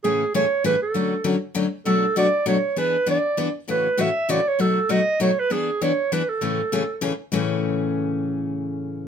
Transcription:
X:1
M:3/4
L:1/8
Q:"Swing" 1/4=198
K:A
V:1 name="Clarinet"
G2 c2 B A- | A3 z3 | A2 d2 c2 | B2 d3 z |
B2 e2 d c | A2 ^d2 c B | G2 c2 B A- | A4 z2 |
z6 | z6 |]
V:2 name="Steel-string acoustic guitar"
[A,,C,E,A,CG] z [A,,C,E,A,CG] z [A,,C,E,A,CG] z | [D,F,A,CF] z [D,F,A,CF] z [D,F,A,CF] z | [B,,F,A,DF] z [B,,F,A,DF] z [B,,F,A,DF] z | [E,B,DG] z [E,B,DG] z [E,B,DG] z |
[A,,C,E,A,CF] z [A,,C,E,A,CF] z [A,,C,E,A,CF] z | [B,,F,A,^DF] z [B,,F,A,DF] z [B,,F,A,DF] z | [E,B,DG] z [E,B,DG] z [E,B,DG] z | [A,,C,E,A,CG] z [A,,C,E,A,CG] z [A,,C,E,A,CG] z |
[A,,C,E,A,CG]6- | [A,,C,E,A,CG]6 |]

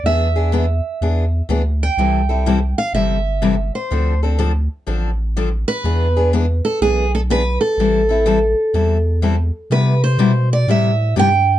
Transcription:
X:1
M:4/4
L:1/8
Q:"Swing" 1/4=124
K:C
V:1 name="Steel-string acoustic guitar"
e6 z g- | g3 f e3 c- | c z6 B- | B2 z A ^G A B A- |
A6 z2 | B c2 d e2 g2 |]
V:2 name="Steel-string acoustic guitar"
[E,B,D^G] [B,DG] [E,B,DG] z [E,B,DG] z [E,B,DG] z | [C,E,G,CEA] [G,CEA] [C,E,G,CEA] z [C,E,G,CEA] z [C,E,G,CEA] z | [D,F,CDA] [CDA] [D,F,CDA] z [D,F,CDA] z [D,F,CDA] z | [E,B,D^G] [B,DG] [E,B,DG] z [E,B,DG] z [E,B,DG] z |
[E,G,CEA] [CEA] [E,G,CEA] z [E,G,CEA] z [E,G,CEA] z | [C,G,B,EG] z [C,G,B,EG] z [C,G,B,EG] z [C,G,B,EG] z |]
V:3 name="Sub bass" clef=bass
E,,4 E,,2 D,,2 | C,,4 G,,,4 | D,,4 A,,,4 | E,,4 B,,,4 |
A,,,4 E,,4 | C,2 B,,2 A,,2 G,,2 |]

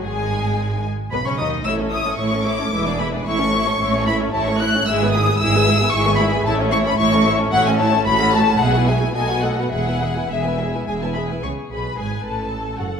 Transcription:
X:1
M:3/4
L:1/16
Q:1/4=111
K:Alyd
V:1 name="Violin section"
g6 z2 b c' d'2 | e'2 d'2 c'2 =d'4 b2 | c'6 b2 a c' f'2 | e'2 d'2 e'4 c'2 b2 |
a2 c' b c'2 z2 f g a2 | b2 a2 f2 g2 g2 f2 | f4 e4 g a b2 | c'2 b2 g2 a4 f2 |]
V:2 name="Violin section"
G6 z2 B c d2 | [ce] [Ac] [ce] [Ac] [ce] [Ac] [ce] [Ac] [Be] [G=d] [Be] [Gd] | [ce] [Ac] [ce] [Ac] [ce] [Ac] [ce] [Ac] [ce] [Ac] [ce] [Ac] | [Ge] [Bg] [Ge] [Bg] [Ge] [Bg] [Ge] [Bg] [Ge] [Bg] [Ge] [Bg] |
[ce] [Ac] [ce] [Ac] [ce] [Ac] [ce] [Ac] [ce] [Ac] [ce] [Ac] | [Fc] [Af] [Fc] [Af] [Ge] [Bg] [Ge] [Bg] [Ad] [Bf] [Ad] [Bf] | [Ge] [Bg] [Ge] [Bg] [Ge] [Bg] [Ge] [Bg] [Ge] [Bg] [Ge] [Bg] | c2 B2 G2 A4 F2 |]
V:3 name="Viola section"
G,6 z2 B, C D2 | [A,E] C [A,E] C [A,E] C [A,E] C [G,E] [B,=D] [G,E] [B,D] | [A,E] C [A,E] C [A,E] C [A,E] C [A,E] C [A,E] C | [G,E] [B,G] [G,E] [B,G] [G,E] [B,G] [G,E] [B,G] [G,E] [B,G] [G,E] [B,G] |
[A,E] C [A,E] C [A,E] C [A,E] C [A,E] C [A,E] C | [A,F] [CA] [A,F] [CA] [G,G] [B,E] [G,G] [B,E] [A,A] [B,F] [A,A] [B,F] | [G,G] [B,E] [G,G] [B,E] [G,G] [B,E] [G,G] [B,E] [G,G] [B,E] [G,G] [B,E] | G4 B4 A4 |]
V:4 name="Cello section" clef=bass
G,,6 z2 B,, C, D,2 | A,,4 A,,4 E,,4 | A,,4 A,,4 A,,4 | G,,4 G,,4 G,,4 |
A,,4 A,,4 A,,4 | A,,4 B,,4 B,,4 | E,,4 E,,4 E,,4 | C,2 B,,2 G,,2 A,,4 F,,2 |]
V:5 name="Double bass section" clef=bass
G,,,6 z2 B,,, z D,,2 | A,,,4 A,,,4 E,,,4 | A,,,4 A,,,4 A,,,4 | G,,,4 G,,,4 G,,,4 |
A,,,4 A,,,4 A,,,4 | A,,,4 B,,,4 B,,,4 | E,,,4 E,,,4 E,,,4 | C,,2 B,,,2 G,,,2 A,,,4 F,,,2 |]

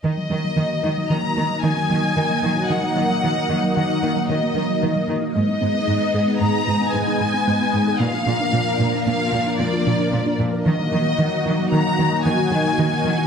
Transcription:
X:1
M:5/4
L:1/16
Q:1/4=113
K:Ebm
V:1 name="Violin section"
e8 b4 a8 | g8 g4 e6 z2 | e8 b4 a8 | f8 f4 =d6 z2 |
e8 b4 a8 |]
V:2 name="Analog synth pad"
[G,B,Ee]16- [G,B,Ee]4- | [G,B,Ee]16- [G,B,Ee]4 | [A,CEe]16- [A,CEe]4 | [F,B,=DB]16- [F,B,DB]4 |
[G,B,EG]16- [G,B,EG]4 |]
V:3 name="Synth arpeggio sound" clef=bass
E, G, G, G, E, z E G, E, z B, G, E, B, G, G, E, G, z E | E, G, G, G, E, z E G, E, z B, G, E, B, G, G, E, G, z E | A, C C C A, z A C A, z E C A, E C C A, C z A | B, =D D D B, z B D B, z F D B, F D D B, D z B |
E, G, G, G, E, z E G, E, z B, G, E, B, G, G, E, G, z E |]
V:4 name="Cello section" clef=bass
E,2 E,2 E,2 E,2 E,2 E,2 E,2 E,2 E,2 E,2 | E,2 E,2 E,2 E,2 E,2 E,2 E,2 E,2 E,2 E,2 | A,,2 A,,2 A,,2 A,,2 A,,2 A,,2 A,,2 A,,2 A,,2 A,,2 | B,,2 B,,2 B,,2 B,,2 B,,2 B,,2 B,,2 B,,2 B,,2 B,,2 |
E,2 E,2 E,2 E,2 E,2 E,2 E,2 E,2 E,2 E,2 |]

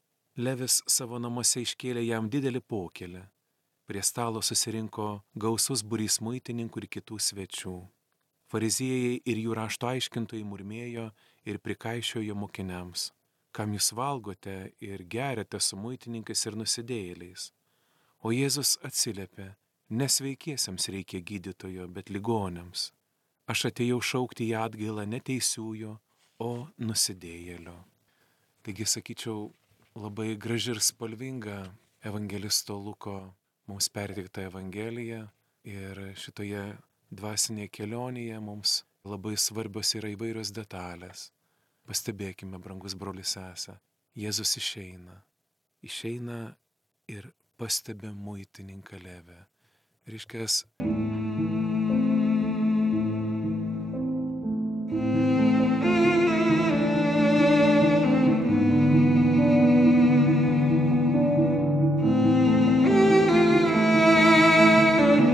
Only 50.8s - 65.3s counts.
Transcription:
X:1
M:4/4
L:1/16
Q:1/4=68
K:Am
V:1 name="Cello"
A,12 z4 | C4 F2 E2 D6 C A, | B,12- B,2 z2 | C4 G2 F2 E6 D B, |]
V:2 name="Grand piano" clef=bass
A,,2 E,2 C2 A,2 A,,2 E,2 C2 A,2 | A,, E, A, C A, E, A, E, A, E, A, E, A, E, A, E, | ^G,, D, E, B, D B, E, D, E, D, E, B, D E, D, E, | A,, E, A, C A, E, A, E, A, E, A, E, A, E, A, E, |]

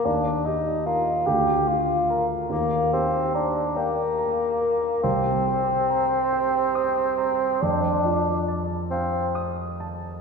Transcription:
X:1
M:6/8
L:1/8
Q:3/8=47
K:Eblyd
V:1 name="Grand piano"
E,, G [Bb] D,, F [Bb] | E,, G b g b B | [K:Fmix] C,, G b g e' b | F,, F a f e' a |]
V:2 name="Bassoon"
D E F G F z | B, C D B,3 | [K:Fmix] C6 | D2 z C z2 |]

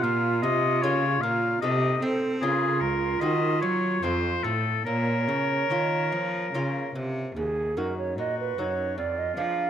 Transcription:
X:1
M:3/4
L:1/16
Q:1/4=74
K:Bbm
V:1 name="Oboe"
f2 e2 d2 f2 e2 z2 | A2 B2 e2 d2 c2 =A2 | B8- B2 z2 | [K:Ebm] z4 G4 F4 |]
V:2 name="Flute"
F8 =G2 =A2 | F8- F2 z2 | d8- d2 z2 | [K:Ebm] A2 B d e c d2 =d e f2 |]
V:3 name="Lute"
z4 [B,DF]4 [=A,E=A]4 | [B,DF]4 [B,CG]4 [=A,CF]4 | z4 [B,DF]4 [B,DF]4 | [K:Ebm] z2 [B,EG]4 [B,EG]2 z2 [B,=DA]2 |]
V:4 name="Lute" clef=bass
B,,2 C,2 D,2 B,,2 C,2 C2 | D,2 z2 E,2 G,2 F,,2 =A,,2 | B,,2 D,2 E,2 F,2 D,2 C,2 | [K:Ebm] E,,2 G,,2 B,,2 G,,2 F,,2 F,2 |]
V:5 name="Cello" clef=bass
B,,2 C,2 D,2 B,,2 C,2 C2 | D,2 D,,2 E,2 G,2 F,,2 =A,,2 | B,,2 D,2 E,2 F,2 D,2 C,2 | [K:Ebm] E,,2 G,,2 B,,2 G,,2 F,,2 F,2 |]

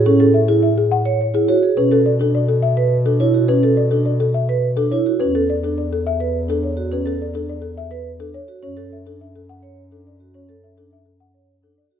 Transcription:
X:1
M:3/4
L:1/16
Q:1/4=105
K:Bdor
V:1 name="Marimba"
A G e G e G f z c G c z | B A d A d A e z2 A c z | B A d A d A e z2 A c z | B A d A d A e z2 A c z |
B A d A d A e z2 A c z | c A e A e A f z2 A d z | c A e A e A f z2 A d z |]
V:2 name="Vibraphone"
C A z E z3 c z E F G | C A z D z3 B z D E F | C A z D z3 B z D E F | C A z D z3 B z D z F |
C A z D z3 B z D z F | C A z D z3 c z D z F | C A z D z3 c z D z F |]
V:3 name="Bass clarinet" clef=bass
A,,12 | B,,12- | B,,12 | E,,12- |
E,,12 | F,,12- | F,,12 |]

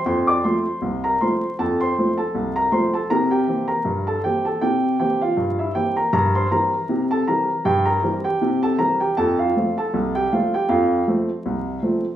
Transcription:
X:1
M:2/4
L:1/16
Q:"Swing 16ths" 1/4=79
K:F
V:1 name="Upright piano"
[cc'] [dd'] [cc']3 [Bb] [cc']2 | [Aa] [cc']2 [Aa]2 [Bb] [cc'] [Aa] | [Bb] [Gg]2 [Bb]2 [Aa] [Gg] [Aa] | [Gg]2 [Gg] [Ff]2 [Ee] [Gg] [Bb] |
[Bb] [cc'] [Bb]3 [Aa] [Bb]2 | [Gg] [Bb]2 [Gg]2 [Aa] [Bb] [Gg] | [Aa] [Ff]2 [Aa]2 [Gg] [Ff] [Gg] | [Ff]2 z6 |]
V:2 name="Upright piano" clef=bass
F,,2 [F,A,C]2 C,,2 [F,A,C]2 | F,,2 [F,A,C]2 C,,2 [F,A,C]2 | C,2 [E,B,C]2 G,,2 [E,B,C]2 | C,2 [E,B,C]2 G,,2 [E,B,C]2 |
G,,2 [E,G,C]2 C,2 [E,G,C]2 | G,,2 [E,G,C]2 C,2 [E,G,C]2 | F,,2 [F,A,C]2 C,,2 [F,A,C]2 | F,,2 [F,A,C]2 C,,2 [F,A,C]2 |]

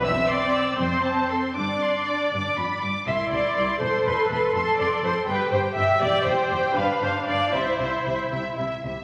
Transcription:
X:1
M:6/8
L:1/16
Q:3/8=80
K:C
V:1 name="Violin section"
e'2 c'2 e'2 c'2 a2 c'2 | d'2 c'2 d'2 d'2 b2 d'2 | c'2 c'2 c'2 c'2 c'2 c'2 | c'2 c'2 c'2 g2 g2 g2 |
g2 g2 g2 f2 f2 f2 | e2 e2 e2 e2 e2 e2 |]
V:2 name="Violin section"
e2 d4 c4 A2 | d8- d2 z2 | e2 d4 c2 B4 | A2 d2 c2 B2 c2 e2 |
d2 c4 B2 c2 d2 | c6 z6 |]
V:3 name="Viola section"
C12 | D8- D z3 | E6 A6- | A6 G6 |
G6 D6 | E8- E z3 |]
V:4 name="Cello section" clef=bass
E,,6 F,,6 | G,,6 G,,2 F,,2 G,,2 | C,,2 C,,2 C,,2 E,,2 E,,2 E,,2 | F,,2 F,,2 F,,2 G,,2 G,,2 G,,2 |
E,,2 E,,2 E,,2 G,,2 G,,2 G,,2 | C,2 C,2 C,2 C,2 C,2 C,2 |]
V:5 name="Double bass section" clef=bass
E,,,6 F,,,6 | G,,,6 G,,,6 | C,,2 C,,2 C,,2 E,,,2 E,,,2 E,,,2 | F,,,2 F,,,2 F,,,2 G,,,2 G,,,2 G,,,2 |
E,,,2 E,,,2 E,,,2 G,,,2 G,,,2 G,,,2 | C,,2 C,,2 C,,2 C,,2 C,,2 C,,2 |]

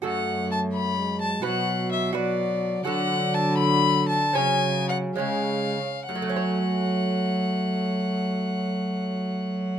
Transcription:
X:1
M:6/8
L:1/8
Q:3/8=76
K:F#m
V:1 name="Violin"
f2 a b2 a | f2 e d3 | f2 a b2 a | g2 f ^e3 |
f6- | f6 |]
V:2 name="Lute"
[FA]6 | [FB]3 [FB]3 | [FA]6 | [Cc]3 [G,Cc]3 |
[F,,F,A,Cc]6- | [F,,F,A,Cc]6 |]
V:3 name="Lute" clef=bass
F,,6 | B,,6 | D,6 | C,3 C,2 z |
z6 | z6 |]
V:4 name="Trombone" clef=bass
A,4 G,2 | F,3 F,3 | F,6 | F,3 G,2 z |
A,6- | A,6 |]
V:5 name="Cello" clef=bass
F,,6 | B,,6 | D,6 | C,3 C,2 z |
F,6- | F,6 |]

